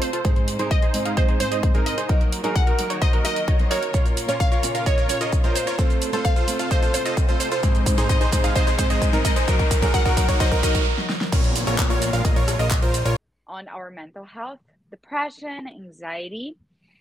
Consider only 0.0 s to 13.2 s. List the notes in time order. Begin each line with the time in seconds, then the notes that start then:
Already playing: C3 A3 F4 A4 C5
0.02 C5, open hi-hat
0.13 F4 A4 C5, closed hi-hat
0.24 G#2 G#3 C4 D#4 G#4 C5, kick, closed hi-hat
0.36 closed hi-hat
0.48 open hi-hat
0.59 G#2 G#3 C4 D#4 G#4 A#4 C5, closed hi-hat
0.71 D#5, kick, closed hi-hat
0.82 D#4 G#4 C5, closed hi-hat
0.93 G#2 G#3 C4 D#4 C5, open hi-hat
1.05 D#4 G#4 F5, closed hi-hat
1.17 D#4 G#4 C5 D#5, kick, closed hi-hat
1.28 D#4 G#4 C5, closed hi-hat
1.40 G#2 G#3 C4 D#4 C5, open hi-hat
1.52 D#4 G#4 D#5, closed hi-hat
1.63 kick, closed hi-hat
1.74 G#2 G#3 C4 D#4 G#4 A#4 D#5, closed hi-hat
1.86 D#5, open hi-hat
1.98 D#4 G#4 C5, closed hi-hat
2.09 D#3 F#3 A#3 D#4 F#4 A#4, kick, closed hi-hat
2.21 closed hi-hat
2.32 open hi-hat
2.43 F#3 A#3 D#4 F#4 G#4 A#4, closed hi-hat
2.56 F#5, kick, closed hi-hat
2.67 D#4 F#4 A#4, closed hi-hat
2.78 F#3 A#3 D#4 A#4, open hi-hat
2.90 D#4 F#4 C#5, closed hi-hat
3.01 D#4 F#4 C5 D#5, kick, closed hi-hat
3.13 D#4 F#4 A#4, closed hi-hat
3.24 F#3 A#3 D#4 F#4 A#4 D#5, open hi-hat
3.36 closed hi-hat
3.48 D#4 F#4 C#5, kick, closed hi-hat
3.59 F#3 A#3 D#4 C5, closed hi-hat
3.71 D#4 F#4 A#4 C#5, open hi-hat
3.83 closed hi-hat
3.93 A#2 C#3 A#3 C#4 F4 A#4 C#5, kick, closed hi-hat, riser, shaker
4.06 closed hi-hat, shaker
4.17 open hi-hat, shaker
4.28 A#2 A#3 C#4 F4 A#4 C5 C#5, closed hi-hat, shaker
4.40 F5, kick, closed hi-hat, shaker
4.52 F4 A#4 C#5, closed hi-hat, shaker
4.62 A#2 A#3 C#4 F4 C#5, open hi-hat, shaker
4.75 F4 A#4 F5, closed hi-hat, shaker
4.86 F4 A#4 C#5 D#5, kick, closed hi-hat, shaker
4.98 F4 A#4 C#5, closed hi-hat, shaker
5.09 A#2 A#3 C#4 F4 C#5, open hi-hat, shaker
5.21 F4 A#4 D#5, closed hi-hat, shaker
5.32 kick, closed hi-hat, shaker
5.43 A#2 A#3 C#4 F4 A#4 C5 D#5, closed hi-hat, shaker
5.55 C5, open hi-hat, shaker
5.67 F4 A#4 C#5, closed hi-hat, shaker
5.78 C3 A3 C4 F4 A4 C5, kick, closed hi-hat, shaker
5.90 closed hi-hat, shaker
6.02 open hi-hat, shaker
6.12 A3 C4 F4 A4 C5, closed hi-hat, shaker
6.25 F5, kick, closed hi-hat, shaker
6.36 F4 A4 C5, closed hi-hat, shaker
6.47 A3 C4 F4 C5, open hi-hat, shaker
6.59 F4 A4 F5, closed hi-hat, shaker
6.71 F4 A4 C5 D#5, kick, closed hi-hat, shaker
6.82 F4 A4 C5, closed hi-hat, shaker
6.93 A3 C4 F4 C5, open hi-hat, shaker
7.06 F4 A4 D#5, closed hi-hat, shaker
7.17 kick, closed hi-hat, shaker
7.28 A3 C4 F4 A4 C5 D#5, closed hi-hat, shaker
7.40 C5, open hi-hat, shaker
7.52 F4 A4 C5, closed hi-hat, shaker
7.62 G#2 G#3 C4 D#4 C5, kick, closed hi-hat, shaker
7.75 closed hi-hat, shaker
7.86 kick, open hi-hat, shaker
7.97 G#2 G#3 C4 D#4 G#4 A#4 C5, closed hi-hat, shaker
8.09 D#5, kick, closed hi-hat, shaker
8.21 D#4 G#4 C5, closed hi-hat, shaker
8.32 G#2 G#3 C4 D#4 C5, kick, open hi-hat, shaker
8.44 D#4 G#4 F5, closed hi-hat, shaker
8.55 D#4 G#4 C5 D#5, kick, closed hi-hat, shaker
8.67 D#4 G#4 C5, closed hi-hat, shaker
8.78 G#2 G#3 C4 D#4 C5, kick, open hi-hat, shaker
8.90 D#4 G#4 D#5, closed hi-hat, shaker
9.02 kick, closed hi-hat, shaker
9.12 G#2 G#3 C4 D#4 G#4 A#4 D#5, closed hi-hat, shaker
9.25 D#5, kick, open hi-hat, shaker
9.36 D#4 G#4 C5, closed hi-hat, shaker
9.47 A#2 F#3 A#3 D#4 F#4 A#4, kick, closed hi-hat, shaker
9.59 kick, closed hi-hat, shaker
9.71 kick, open hi-hat, shaker
9.82 F#3 A#3 D#4 F#4 G#4 A#4, kick, closed hi-hat, shaker
9.94 F#5, kick, closed hi-hat, shaker
10.05 D#4 F#4 A#4, kick, closed hi-hat, shaker
10.16 F#3 A#3 D#4 A#4, kick, open hi-hat, shaker
10.29 D#4 F#4 C#5, kick, closed hi-hat, shaker
10.40 D#4 F#4 C5 D#5, kick, closed hi-hat, shaker
10.52 D#4 F#4 A#4, kick, closed hi-hat, shaker
10.63 F#3 A#3 D#4 F#4 A#4 D#5, kick, open hi-hat, shaker
10.75 kick, closed hi-hat, shaker
10.98 snare
11.09 snare
11.21 snare
11.32 A#1 C#3 F3 A#3 F4 A#4 C#5, kick, closed hi-hat, ride, crash, downlifter, shaker
11.44 closed hi-hat, shaker
11.56 open hi-hat, ride, shaker
11.67 A#1 F4 A#4 C#5, cross-stick, closed hi-hat, shaker
11.78 kick, clap, closed hi-hat, shaker
11.90 A#1 F4 A#4 C#5, closed hi-hat, shaker
12.02 open hi-hat, ride, shaker
12.13 A#1 F4 A#4 F5, closed hi-hat, shaker
12.25 A#1 F4 A#4 D#5, kick, closed hi-hat, ride, shaker
12.36 A#1 F4 A#4 C#5, closed hi-hat, shaker
12.48 cross-stick, open hi-hat, ride, shaker
12.59 A#1 F4 A#4 D#5, closed hi-hat, shaker
12.71 kick, clap, closed hi-hat, shaker
12.82 A#1 F4 A#4 C5, closed hi-hat, shaker
12.94 open hi-hat, ride, shaker
13.05 A#1 F4 A#4 C#5, closed hi-hat, shaker